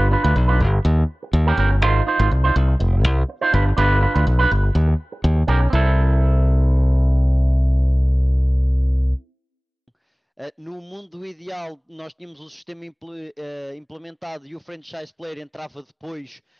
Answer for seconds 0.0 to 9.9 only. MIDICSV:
0, 0, Header, 1, 4, 480
1, 0, Start_track
1, 0, Key_signature, 0, "major"
1, 0, Tempo, 488202
1, 1791, Time_signature, 4, 2, 24, 8
1, 9710, End_track
2, 0, Start_track
2, 0, Title_t, "Clean electric guitar"
2, 0, Program_c, 0, 27
2, 110, Note_on_c, 0, 62, 58
2, 121, Note_on_c, 0, 65, 59
2, 129, Note_on_c, 0, 71, 66
2, 221, Note_off_c, 0, 71, 0
2, 229, Note_off_c, 0, 65, 0
2, 233, Note_on_c, 0, 71, 64
2, 239, Note_off_c, 0, 62, 0
2, 241, Note_on_c, 0, 65, 56
2, 251, Note_on_c, 0, 62, 52
2, 339, Note_off_c, 0, 62, 0
2, 343, Note_off_c, 0, 65, 0
2, 352, Note_off_c, 0, 71, 0
2, 471, Note_on_c, 0, 71, 75
2, 482, Note_on_c, 0, 65, 68
2, 490, Note_on_c, 0, 62, 61
2, 583, Note_off_c, 0, 62, 0
2, 589, Note_off_c, 0, 65, 0
2, 593, Note_off_c, 0, 71, 0
2, 1442, Note_on_c, 0, 70, 78
2, 1451, Note_on_c, 0, 67, 88
2, 1459, Note_on_c, 0, 61, 65
2, 1543, Note_off_c, 0, 61, 0
2, 1550, Note_off_c, 0, 67, 0
2, 1555, Note_on_c, 0, 61, 63
2, 1559, Note_off_c, 0, 70, 0
2, 1562, Note_on_c, 0, 67, 65
2, 1571, Note_on_c, 0, 70, 71
2, 1664, Note_off_c, 0, 70, 0
2, 1678, Note_off_c, 0, 67, 0
2, 1716, Note_off_c, 0, 61, 0
2, 1788, Note_on_c, 0, 63, 90
2, 1800, Note_on_c, 0, 65, 91
2, 1809, Note_on_c, 0, 72, 93
2, 1984, Note_off_c, 0, 63, 0
2, 1991, Note_off_c, 0, 65, 0
2, 1995, Note_off_c, 0, 72, 0
2, 2032, Note_on_c, 0, 63, 70
2, 2041, Note_on_c, 0, 65, 69
2, 2049, Note_on_c, 0, 72, 71
2, 2144, Note_off_c, 0, 72, 0
2, 2156, Note_off_c, 0, 65, 0
2, 2156, Note_on_c, 0, 72, 67
2, 2163, Note_off_c, 0, 63, 0
2, 2168, Note_on_c, 0, 65, 57
2, 2175, Note_on_c, 0, 63, 53
2, 2264, Note_off_c, 0, 63, 0
2, 2269, Note_off_c, 0, 65, 0
2, 2274, Note_off_c, 0, 72, 0
2, 2398, Note_on_c, 0, 72, 81
2, 2406, Note_on_c, 0, 65, 72
2, 2412, Note_on_c, 0, 63, 63
2, 2502, Note_off_c, 0, 63, 0
2, 2506, Note_off_c, 0, 65, 0
2, 2514, Note_off_c, 0, 72, 0
2, 3356, Note_on_c, 0, 72, 91
2, 3365, Note_on_c, 0, 65, 73
2, 3372, Note_on_c, 0, 63, 66
2, 3464, Note_off_c, 0, 63, 0
2, 3465, Note_off_c, 0, 65, 0
2, 3468, Note_on_c, 0, 62, 76
2, 3476, Note_on_c, 0, 65, 70
2, 3480, Note_off_c, 0, 72, 0
2, 3484, Note_on_c, 0, 71, 76
2, 3587, Note_off_c, 0, 71, 0
2, 3603, Note_off_c, 0, 65, 0
2, 3633, Note_off_c, 0, 62, 0
2, 3703, Note_on_c, 0, 62, 88
2, 3714, Note_on_c, 0, 65, 83
2, 3722, Note_on_c, 0, 71, 101
2, 3903, Note_off_c, 0, 62, 0
2, 3908, Note_off_c, 0, 65, 0
2, 3912, Note_off_c, 0, 71, 0
2, 3942, Note_on_c, 0, 62, 61
2, 3952, Note_on_c, 0, 65, 62
2, 3959, Note_on_c, 0, 71, 64
2, 4064, Note_off_c, 0, 71, 0
2, 4075, Note_off_c, 0, 65, 0
2, 4076, Note_on_c, 0, 71, 63
2, 4080, Note_off_c, 0, 62, 0
2, 4087, Note_on_c, 0, 65, 65
2, 4092, Note_on_c, 0, 62, 54
2, 4176, Note_off_c, 0, 62, 0
2, 4184, Note_off_c, 0, 65, 0
2, 4188, Note_off_c, 0, 71, 0
2, 4313, Note_on_c, 0, 71, 85
2, 4322, Note_on_c, 0, 65, 65
2, 4332, Note_on_c, 0, 62, 64
2, 4424, Note_off_c, 0, 62, 0
2, 4429, Note_off_c, 0, 65, 0
2, 4437, Note_off_c, 0, 71, 0
2, 5382, Note_on_c, 0, 61, 80
2, 5390, Note_on_c, 0, 67, 90
2, 5399, Note_on_c, 0, 70, 103
2, 5497, Note_off_c, 0, 70, 0
2, 5509, Note_off_c, 0, 67, 0
2, 5582, Note_off_c, 0, 61, 0
2, 5606, Note_on_c, 0, 60, 85
2, 5634, Note_on_c, 0, 64, 89
2, 5654, Note_on_c, 0, 69, 95
2, 9047, Note_off_c, 0, 60, 0
2, 9075, Note_off_c, 0, 64, 0
2, 9096, Note_off_c, 0, 69, 0
2, 9710, End_track
3, 0, Start_track
3, 0, Title_t, "Fingered electric bass"
3, 0, Program_c, 1, 33
3, 0, Note_on_c, 1, 31, 108
3, 141, Note_off_c, 1, 31, 0
3, 240, Note_on_c, 1, 38, 92
3, 323, Note_off_c, 1, 38, 0
3, 352, Note_on_c, 1, 35, 91
3, 593, Note_on_c, 1, 31, 84
3, 608, Note_off_c, 1, 35, 0
3, 770, Note_off_c, 1, 31, 0
3, 833, Note_on_c, 1, 39, 103
3, 1010, Note_off_c, 1, 39, 0
3, 1311, Note_on_c, 1, 39, 104
3, 1488, Note_off_c, 1, 39, 0
3, 1548, Note_on_c, 1, 31, 86
3, 1789, Note_off_c, 1, 31, 0
3, 1789, Note_on_c, 1, 32, 117
3, 1967, Note_off_c, 1, 32, 0
3, 2158, Note_on_c, 1, 32, 99
3, 2241, Note_off_c, 1, 32, 0
3, 2275, Note_on_c, 1, 36, 77
3, 2451, Note_off_c, 1, 36, 0
3, 2515, Note_on_c, 1, 36, 98
3, 2691, Note_off_c, 1, 36, 0
3, 2755, Note_on_c, 1, 29, 96
3, 2994, Note_off_c, 1, 29, 0
3, 2994, Note_on_c, 1, 36, 100
3, 3171, Note_off_c, 1, 36, 0
3, 3477, Note_on_c, 1, 31, 92
3, 3653, Note_off_c, 1, 31, 0
3, 3713, Note_on_c, 1, 31, 111
3, 3984, Note_off_c, 1, 31, 0
3, 4085, Note_on_c, 1, 38, 84
3, 4166, Note_off_c, 1, 38, 0
3, 4197, Note_on_c, 1, 35, 92
3, 4372, Note_off_c, 1, 35, 0
3, 4438, Note_on_c, 1, 31, 90
3, 4614, Note_off_c, 1, 31, 0
3, 4670, Note_on_c, 1, 39, 98
3, 4848, Note_off_c, 1, 39, 0
3, 5153, Note_on_c, 1, 39, 98
3, 5330, Note_off_c, 1, 39, 0
3, 5387, Note_on_c, 1, 35, 84
3, 5567, Note_off_c, 1, 35, 0
3, 5633, Note_on_c, 1, 36, 99
3, 8970, Note_off_c, 1, 36, 0
3, 9710, End_track
4, 0, Start_track
4, 0, Title_t, "Muted clean electric guitar strokes"
4, 350, Note_on_c, 9, 29, 38
4, 449, Note_off_c, 9, 29, 0
4, 595, Note_on_c, 9, 29, 53
4, 693, Note_off_c, 9, 29, 0
4, 722, Note_on_c, 9, 29, 52
4, 820, Note_off_c, 9, 29, 0
4, 836, Note_on_c, 9, 29, 39
4, 935, Note_off_c, 9, 29, 0
4, 965, Note_on_c, 9, 29, 43
4, 1063, Note_off_c, 9, 29, 0
4, 1207, Note_on_c, 9, 29, 52
4, 1305, Note_off_c, 9, 29, 0
4, 1319, Note_on_c, 9, 29, 41
4, 1417, Note_off_c, 9, 29, 0
4, 1676, Note_on_c, 9, 29, 41
4, 1774, Note_off_c, 9, 29, 0
4, 2276, Note_on_c, 9, 29, 33
4, 2374, Note_off_c, 9, 29, 0
4, 2513, Note_on_c, 9, 29, 42
4, 2612, Note_off_c, 9, 29, 0
4, 2637, Note_on_c, 9, 29, 43
4, 2735, Note_off_c, 9, 29, 0
4, 2750, Note_on_c, 9, 29, 44
4, 2849, Note_off_c, 9, 29, 0
4, 2879, Note_on_c, 9, 29, 44
4, 2977, Note_off_c, 9, 29, 0
4, 3122, Note_on_c, 9, 29, 52
4, 3220, Note_off_c, 9, 29, 0
4, 3230, Note_on_c, 9, 29, 40
4, 3328, Note_off_c, 9, 29, 0
4, 3598, Note_on_c, 9, 29, 48
4, 3697, Note_off_c, 9, 29, 0
4, 4188, Note_on_c, 9, 29, 34
4, 4286, Note_off_c, 9, 29, 0
4, 4436, Note_on_c, 9, 29, 51
4, 4534, Note_off_c, 9, 29, 0
4, 4557, Note_on_c, 9, 29, 42
4, 4656, Note_off_c, 9, 29, 0
4, 4672, Note_on_c, 9, 29, 41
4, 4770, Note_off_c, 9, 29, 0
4, 4795, Note_on_c, 9, 29, 52
4, 4893, Note_off_c, 9, 29, 0
4, 5037, Note_on_c, 9, 29, 59
4, 5135, Note_off_c, 9, 29, 0
4, 5150, Note_on_c, 9, 29, 47
4, 5249, Note_off_c, 9, 29, 0
4, 5272, Note_on_c, 9, 29, 55
4, 5371, Note_off_c, 9, 29, 0
4, 5509, Note_on_c, 9, 29, 46
4, 5607, Note_off_c, 9, 29, 0
4, 9710, End_track
0, 0, End_of_file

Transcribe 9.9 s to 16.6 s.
Uh, no mundo ideal, nós tínhamos o sistema uh, implementado e o franchise player entrava depois